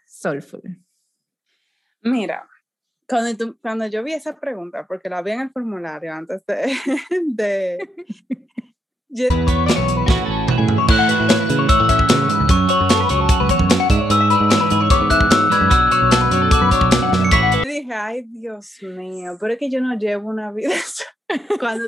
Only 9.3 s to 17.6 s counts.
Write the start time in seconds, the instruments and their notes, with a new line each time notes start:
Already playing: clean electric guitar E2 E3 E4 B4
9.30 picked electric bass E2
9.47 clean electric guitar B3 C#5, kick, closed hi-hat
9.66 clean electric guitar E3 C#4 D5, snare, closed hi-hat
9.76 picked electric bass B1, clean electric guitar C#5
9.88 closed hi-hat
9.97 clean electric guitar B4
10.06 picked electric bass A1, clean electric guitar A2 E3 C#4 F#4, kick, snare
10.11 clean electric guitar E4 F#4
10.26 picked electric bass A1, clean electric guitar A4
10.31 clean electric guitar C#4
10.48 clean electric guitar E3 E4 B4, mid tom
10.58 picked electric bass A2, clean electric guitar G#4
10.68 floor tom
10.78 clean electric guitar C#5
10.88 picked electric bass A2, clean electric guitar A2 E4 C#5, glockenspiel F#6, kick, crash
10.99 clean electric guitar F#5
11.08 clean electric guitar F#4 B4, closed hi-hat
11.20 picked electric bass A2
11.29 clean electric guitar E4 C#5, snare, closed hi-hat
11.39 clean electric guitar B4
11.49 picked electric bass C#3, clean electric guitar E3, closed hi-hat
11.59 clean electric guitar C#5
11.69 clean electric guitar E4 C#5, glockenspiel E6, kick, closed hi-hat
11.80 picked electric bass A2, clean electric guitar F#4
11.89 clean electric guitar C#4 E5, kick, closed hi-hat
11.99 kick
12.09 clean electric guitar A2 C#5, picked electric bass C#3, snare, closed hi-hat
12.28 clean electric guitar G#2 B4, closed hi-hat
12.40 picked electric bass C#2
12.48 clean electric guitar F#2 C#4, picked electric bass F#2, glockenspiel C#6, kick, closed hi-hat
12.69 clean electric guitar F#4 C#5, closed hi-hat
12.81 picked electric bass F#2
12.89 clean electric guitar C#4 A4, glockenspiel C#6, snare, closed hi-hat
13.00 clean electric guitar B4
13.09 picked electric bass C#2, clean electric guitar F#3 C#5, closed hi-hat
13.20 clean electric guitar A4
13.29 clean electric guitar F#4, kick, closed hi-hat
13.40 picked electric bass C#2, clean electric guitar B4
13.49 clean electric guitar E2 C#5, kick, closed hi-hat
13.59 picked electric bass F#2, kick
13.69 clean electric guitar F#2, snare, closed hi-hat
13.80 clean electric guitar F#5
13.90 clean electric guitar G#2 D4 E5, picked electric bass G#2, kick, closed hi-hat
14.01 clean electric guitar C#5
14.10 picked electric bass G#2, clean electric guitar G#4 B4, glockenspiel E6, closed hi-hat
14.21 clean electric guitar E5
14.30 clean electric guitar D4 B4, closed hi-hat
14.40 picked electric bass G#2
14.50 clean electric guitar E3 C#5, snare, closed hi-hat
14.61 clean electric guitar B4
14.70 picked electric bass G#2, clean electric guitar G#4, closed hi-hat
14.80 clean electric guitar C#5
14.90 clean electric guitar B3 C#5, glockenspiel D6, kick, closed hi-hat
15.01 picked electric bass G#2
15.10 clean electric guitar G#2 E5, glockenspiel F#6, kick, closed hi-hat
15.21 kick
15.31 picked electric bass G#2, clean electric guitar C#5, glockenspiel E6, snare, closed hi-hat
15.50 clean electric guitar G#2 D4 B4, glockenspiel G#6, snare, closed hi-hat
15.61 picked electric bass F#2
15.70 picked electric bass B1, clean electric guitar B2 F#3 D4 F#4, glockenspiel E6, kick, closed hi-hat
15.91 clean electric guitar F#4 C#5, closed hi-hat
16.02 picked electric bass B1
16.11 clean electric guitar F#4 A4, snare, closed hi-hat
16.21 clean electric guitar B4
16.31 picked electric bass F#2, clean electric guitar F#3 C#5, closed hi-hat
16.42 clean electric guitar A4
16.51 clean electric guitar F#4, glockenspiel D6, kick, closed hi-hat
16.62 picked electric bass F#2, clean electric guitar B4
16.71 clean electric guitar D4 C#5, kick, closed hi-hat
16.81 picked electric bass B1, kick
16.91 clean electric guitar F#2, snare, closed hi-hat
17.03 clean electric guitar F#5
17.12 picked electric bass F#2, clean electric guitar E5, snare
17.23 clean electric guitar C#5, glockenspiel C#7
17.31 picked electric bass A1, clean electric guitar A2 E3 C#4 E4 F#4 C#5, glockenspiel B6, kick, closed hi-hat
17.43 clean electric guitar F#5
17.52 clean electric guitar E4 B4, closed hi-hat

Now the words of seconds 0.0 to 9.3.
soulful? Mira, cuando, cuando yo vi esa pregunta, porque la vi en el formulario antes de, de yo